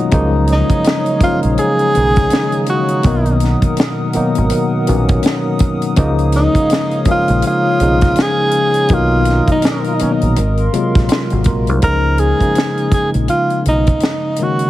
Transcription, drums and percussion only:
0.11 kick, closed hi-hat
0.47 closed hi-hat
0.51 snare
0.70 kick, closed hi-hat
0.84 snare, closed hi-hat
1.06 closed hi-hat
1.21 kick, closed hi-hat
1.43 closed hi-hat
1.58 closed hi-hat
1.79 closed hi-hat
1.95 closed hi-hat
2.16 kick, snare, closed hi-hat
2.30 snare, closed hi-hat
2.52 closed hi-hat
2.66 closed hi-hat
2.88 closed hi-hat
3.03 kick, closed hi-hat
3.25 closed hi-hat
3.40 closed hi-hat
3.44 snare
3.62 kick, closed hi-hat
3.77 snare, closed hi-hat
4.13 closed hi-hat
4.35 closed hi-hat
4.50 closed hi-hat
4.87 closed hi-hat
5.08 kick, closed hi-hat
5.23 snare, closed hi-hat
5.59 kick, closed hi-hat
5.82 closed hi-hat
5.96 kick, closed hi-hat
6.19 closed hi-hat
6.32 closed hi-hat
6.36 snare
6.55 kick, closed hi-hat
6.70 snare, closed hi-hat
6.91 closed hi-hat
7.05 kick, closed hi-hat
7.28 closed hi-hat
7.42 closed hi-hat
7.80 closed hi-hat
8.01 kick, snare, closed hi-hat
8.16 snare, closed hi-hat
8.51 closed hi-hat
8.74 closed hi-hat
8.89 kick, closed hi-hat
9.25 closed hi-hat
9.29 snare
9.48 kick, closed hi-hat
9.62 snare, closed hi-hat
9.84 closed hi-hat
9.99 closed hi-hat
10.21 closed hi-hat
10.36 closed hi-hat
10.57 closed hi-hat
10.74 closed hi-hat
10.95 kick, snare, closed hi-hat
11.09 snare, closed hi-hat
11.30 closed hi-hat
11.44 kick, closed hi-hat
11.67 closed hi-hat
11.82 kick, closed hi-hat
12.18 closed hi-hat
12.41 kick, closed hi-hat
12.55 snare, closed hi-hat
12.77 closed hi-hat
12.92 kick, closed hi-hat
13.14 closed hi-hat
13.28 closed hi-hat
13.50 closed hi-hat
13.66 closed hi-hat
13.87 kick, closed hi-hat
14.00 snare, closed hi-hat
14.36 closed hi-hat
14.59 closed hi-hat

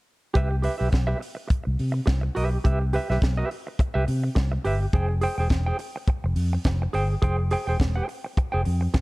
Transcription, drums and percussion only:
0.35 kick, closed hi-hat
0.63 open hi-hat
0.92 kick, snare, closed hi-hat
1.22 open hi-hat
1.50 kick, closed hi-hat
1.79 open hi-hat
2.07 kick, snare, closed hi-hat
2.36 open hi-hat
2.65 kick, closed hi-hat
2.93 open hi-hat
3.11 snare
3.22 kick, snare, closed hi-hat
3.51 open hi-hat
3.79 kick, closed hi-hat
4.08 open hi-hat
4.36 kick, snare, closed hi-hat
4.65 open hi-hat
4.93 kick, closed hi-hat
5.21 open hi-hat
5.50 kick, snare, closed hi-hat
5.79 open hi-hat
6.08 kick, closed hi-hat
6.36 open hi-hat
6.64 kick, snare, closed hi-hat
6.94 open hi-hat
7.22 kick, closed hi-hat
7.51 open hi-hat
7.80 kick, snare, closed hi-hat
8.09 open hi-hat
8.37 kick, closed hi-hat
8.65 open hi-hat
8.94 kick, snare, closed hi-hat

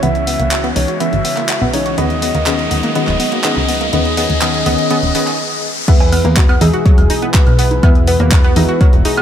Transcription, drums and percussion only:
0.03 closed hi-hat
0.15 closed hi-hat
0.27 open hi-hat
0.39 closed hi-hat
0.51 clap, closed hi-hat
0.64 closed hi-hat
0.76 open hi-hat
0.88 closed hi-hat
1.00 closed hi-hat
1.13 closed hi-hat
1.25 open hi-hat
1.37 clap, closed hi-hat
1.49 clap, closed hi-hat
1.73 open hi-hat
1.86 closed hi-hat
1.98 closed hi-hat
2.10 closed hi-hat
2.22 open hi-hat
2.35 closed hi-hat
2.46 clap, closed hi-hat
2.59 closed hi-hat
2.71 open hi-hat
2.83 closed hi-hat
2.95 closed hi-hat
3.07 clap, closed hi-hat
3.20 open hi-hat
3.32 closed hi-hat
3.44 clap, closed hi-hat
3.69 open hi-hat
3.81 closed hi-hat
3.93 closed hi-hat
4.05 closed hi-hat
4.17 open hi-hat
4.30 closed hi-hat
4.42 clap, closed hi-hat
4.54 closed hi-hat
4.66 open hi-hat
4.78 closed hi-hat
4.90 closed hi-hat
5.03 closed hi-hat
5.15 open hi-hat
5.27 clap, closed hi-hat
5.88 kick, closed hi-hat, crash
6.00 closed hi-hat, cowbell
6.12 open hi-hat, high woodblock
6.25 closed hi-hat
6.37 kick, clap, closed hi-hat
6.49 closed hi-hat, high woodblock
6.61 open hi-hat
6.74 closed hi-hat
6.86 kick, closed hi-hat
6.98 closed hi-hat, high woodblock
7.10 open hi-hat
7.22 closed hi-hat
7.34 kick, clap, closed hi-hat
7.47 closed hi-hat, high woodblock
7.59 open hi-hat
7.71 closed hi-hat, high conga
7.83 kick, closed hi-hat, high woodblock
7.95 closed hi-hat
8.07 open hi-hat
8.20 closed hi-hat
8.32 kick, clap, closed hi-hat, high woodblock
8.44 closed hi-hat
8.56 open hi-hat, high conga
8.69 closed hi-hat
8.81 kick, closed hi-hat, high woodblock
8.93 closed hi-hat
9.05 open hi-hat
9.17 closed hi-hat, high woodblock

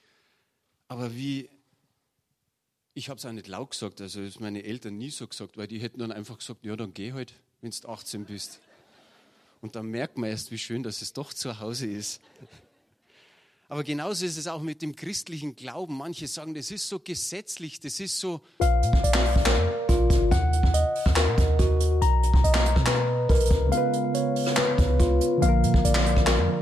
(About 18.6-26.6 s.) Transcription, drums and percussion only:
18.61 closed hi-hat
18.83 closed hi-hat
18.93 kick
19.04 closed hi-hat
19.14 snare, clap
19.25 open hi-hat
19.36 kick
19.46 snare, clap, closed hi-hat
19.89 kick, closed hi-hat
20.10 kick, closed hi-hat
20.31 kick, closed hi-hat
20.53 closed hi-hat
20.63 kick
20.74 closed hi-hat
20.95 open hi-hat
21.06 kick, cross-stick
21.16 snare, clap, closed hi-hat
21.38 kick, closed hi-hat
21.59 kick, closed hi-hat
21.80 closed hi-hat
22.02 closed hi-hat
22.23 closed hi-hat
22.34 kick
22.44 closed hi-hat
22.54 snare, clap
22.65 closed hi-hat
22.76 kick, cross-stick
22.86 snare, clap, closed hi-hat
23.29 kick, closed hi-hat
23.35 closed hi-hat
23.40 closed hi-hat
23.45 closed hi-hat
23.51 kick, closed hi-hat
23.72 closed hi-hat
23.93 closed hi-hat
24.14 closed hi-hat
24.36 open hi-hat
24.46 cross-stick
24.57 snare, clap, closed hi-hat
24.78 kick, closed hi-hat
24.99 kick, closed hi-hat
25.21 closed hi-hat
25.42 closed hi-hat
25.63 closed hi-hat
25.74 kick
25.85 closed hi-hat
25.95 snare, clap
26.06 closed hi-hat
26.16 kick, cross-stick
26.27 snare, clap, closed hi-hat

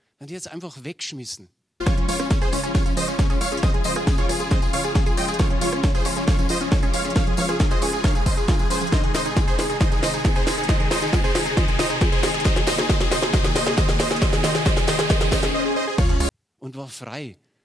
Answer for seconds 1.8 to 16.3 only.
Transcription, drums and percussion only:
1.86 kick, cross-stick, snare, closed hi-hat, tambourine
1.98 closed hi-hat
2.09 open hi-hat, tambourine
2.20 cross-stick, closed hi-hat, tambourine
2.31 kick, snare, closed hi-hat, tambourine
2.42 closed hi-hat, tambourine
2.53 open hi-hat, tambourine
2.64 closed hi-hat, tambourine
2.75 kick, snare, closed hi-hat, tambourine
2.86 closed hi-hat, tambourine
2.97 open hi-hat, tambourine
3.08 closed hi-hat, tambourine
3.19 kick, snare, closed hi-hat, tambourine
3.30 closed hi-hat, tambourine
3.41 open hi-hat, tambourine
3.52 closed hi-hat, tambourine
3.57 closed hi-hat
3.63 kick, cross-stick, snare, closed hi-hat, tambourine
3.74 closed hi-hat
3.84 open hi-hat, tambourine
3.96 cross-stick, closed hi-hat, tambourine
4.07 kick, snare, closed hi-hat, tambourine
4.18 closed hi-hat, tambourine
4.29 open hi-hat, tambourine
4.40 closed hi-hat, tambourine
4.51 kick, snare, closed hi-hat, tambourine
4.62 closed hi-hat, tambourine
4.73 open hi-hat, tambourine
4.84 closed hi-hat, tambourine
4.95 kick, snare, closed hi-hat, tambourine
5.06 closed hi-hat, tambourine
5.17 open hi-hat, tambourine
5.28 closed hi-hat, tambourine
5.34 closed hi-hat
5.39 kick, cross-stick, snare, closed hi-hat, tambourine
5.50 closed hi-hat
5.61 open hi-hat, tambourine
5.73 cross-stick, closed hi-hat, tambourine
5.83 kick, snare, closed hi-hat, tambourine
5.95 closed hi-hat, tambourine
6.05 open hi-hat, tambourine
6.17 closed hi-hat, tambourine
6.28 kick, snare, closed hi-hat, tambourine
6.39 closed hi-hat, tambourine
6.49 open hi-hat, tambourine
6.61 tambourine
6.72 kick, snare, closed hi-hat, tambourine
6.82 closed hi-hat, tambourine
6.93 open hi-hat, tambourine
7.05 closed hi-hat, tambourine
7.10 closed hi-hat
7.16 kick, cross-stick, snare, closed hi-hat, tambourine
7.27 closed hi-hat
7.37 open hi-hat, tambourine
7.49 cross-stick, closed hi-hat, tambourine
7.60 kick, snare, closed hi-hat, tambourine
7.71 closed hi-hat, tambourine
7.82 open hi-hat, tambourine
7.93 closed hi-hat, tambourine
8.04 kick, snare, closed hi-hat, tambourine
8.15 closed hi-hat, tambourine
8.26 kick, open hi-hat, tambourine
8.37 closed hi-hat, tambourine
8.48 kick, snare, closed hi-hat, tambourine
8.59 closed hi-hat, tambourine
8.70 open hi-hat, tambourine
8.81 closed hi-hat, tambourine
8.87 closed hi-hat
8.92 kick, snare, closed hi-hat, tambourine
9.04 closed hi-hat
9.14 snare, open hi-hat, tambourine
9.26 closed hi-hat, tambourine
9.37 kick, snare, closed hi-hat, tambourine
9.48 closed hi-hat, tambourine
9.59 snare, open hi-hat, tambourine
9.70 closed hi-hat, tambourine
9.81 kick, snare, closed hi-hat, tambourine
9.92 closed hi-hat, tambourine
10.03 snare, open hi-hat, tambourine
10.13 closed hi-hat, tambourine
10.25 kick, snare, closed hi-hat, tambourine
10.35 closed hi-hat, tambourine
10.47 snare, open hi-hat, tambourine
10.58 closed hi-hat, tambourine
10.63 closed hi-hat
10.69 kick, snare, closed hi-hat, tambourine
10.80 closed hi-hat
10.91 snare, open hi-hat, tambourine
11.02 closed hi-hat, tambourine
11.13 kick, snare, closed hi-hat, tambourine
11.24 closed hi-hat, tambourine
11.35 snare, open hi-hat, tambourine
11.46 closed hi-hat, tambourine
11.57 kick, snare, closed hi-hat, tambourine
11.68 closed hi-hat, tambourine
11.79 snare, open hi-hat, tambourine
11.90 closed hi-hat, tambourine
12.01 kick, snare, closed hi-hat, tambourine
12.12 closed hi-hat, tambourine
12.23 snare, open hi-hat, tambourine
12.34 closed hi-hat, tambourine
12.40 closed hi-hat
12.44 kick, snare, closed hi-hat, tambourine
12.56 snare, closed hi-hat
12.67 snare, open hi-hat, tambourine
12.78 snare, closed hi-hat, tambourine
12.89 kick, snare, closed hi-hat, tambourine
13.00 snare, closed hi-hat, tambourine
13.11 snare, open hi-hat, tambourine
13.22 snare, closed hi-hat, tambourine
13.33 kick, snare, closed hi-hat, tambourine
13.45 snare, closed hi-hat, tambourine
13.56 snare, open hi-hat, tambourine
13.67 snare, closed hi-hat, tambourine
13.78 kick, snare, closed hi-hat, tambourine
13.89 snare, closed hi-hat, tambourine
14.00 snare, open hi-hat, tambourine
14.11 snare, closed hi-hat, tambourine
14.16 closed hi-hat
14.22 kick, snare, closed hi-hat, tambourine
14.33 snare, closed hi-hat, tambourine
14.44 snare, open hi-hat, tambourine
14.55 snare, closed hi-hat, tambourine
14.66 kick, snare, closed hi-hat, tambourine
14.77 snare, closed hi-hat, tambourine
14.88 snare, open hi-hat, tambourine
14.99 snare, closed hi-hat, tambourine
15.10 kick, snare, closed hi-hat, tambourine
15.21 snare, closed hi-hat, tambourine
15.32 kick, snare, open hi-hat, tambourine
15.43 snare, closed hi-hat, tambourine
15.98 kick, cross-stick, closed hi-hat, crash, tambourine
16.09 closed hi-hat
16.20 open hi-hat, ride, tambourine

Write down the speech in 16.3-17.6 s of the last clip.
und war frei.